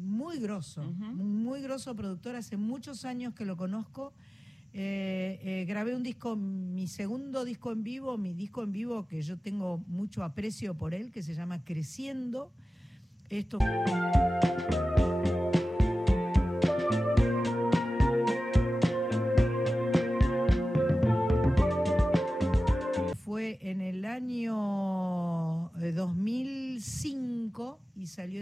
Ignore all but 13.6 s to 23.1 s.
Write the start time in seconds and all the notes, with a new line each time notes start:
Already playing: F3 F4 G4 A4 C5 G5
13.60 A2 F4, closed hi-hat
13.86 F3 A4, closed hi-hat
13.91 F5
14.13 F2 C4, kick, closed hi-hat
14.42 F4, snare, closed hi-hat
14.58 snare
14.69 D#2 C4 D#5, closed hi-hat
14.94 F2 F3 F4 G4 A4, kick, closed hi-hat
14.99 A4 C5
15.23 F2 F4, closed hi-hat
15.53 A4, snare, closed hi-hat
15.80 A2 F4, kick, closed hi-hat
16.07 F3 A4, kick, closed hi-hat
16.34 F2 C4, kick, closed hi-hat
16.62 F4, snare, closed hi-hat
16.67 D5
16.78 snare
16.89 A2 C4, closed hi-hat
17.15 A#2 A#3 C4 F4 A#4, kick, closed hi-hat
17.19 A#4 C5
17.45 A#2 F4 A#4, closed hi-hat
17.72 A#4, snare, closed hi-hat
18.00 C3 F4, kick, closed hi-hat
18.27 A#3 A#4 C5, closed hi-hat
18.54 A#2 C4, kick, closed hi-hat
18.82 F4, snare, closed hi-hat
19.09 A2 C4, closed hi-hat
19.35 A#2 A#3 C4 F4, kick, closed hi-hat
19.39 A#4 C5
19.65 A#2 F4, closed hi-hat
19.92 A#4, snare, closed hi-hat
20.20 C3 F4, kick, closed hi-hat
20.49 F3, kick, snare
20.75 F2 C4, high tom
20.89 F2, high tom
21.03 A2 F4 A4 C5, mid tom
21.30 A#2 C4, floor tom
21.44 C3 C5, floor tom
21.55 F2 F3 C4 D4 G4 A4, kick, closed hi-hat
21.60 A4 D5
21.71 closed hi-hat
21.85 F2 D4, closed hi-hat
21.99 kick, closed hi-hat
22.12 A4 C5, snare
22.27 closed hi-hat
22.40 F2 C4, closed hi-hat
22.54 A#4, kick, closed hi-hat
22.67 D4 C5, kick, closed hi-hat
22.81 closed hi-hat
22.93 F2 A4, closed hi-hat
23.08 closed hi-hat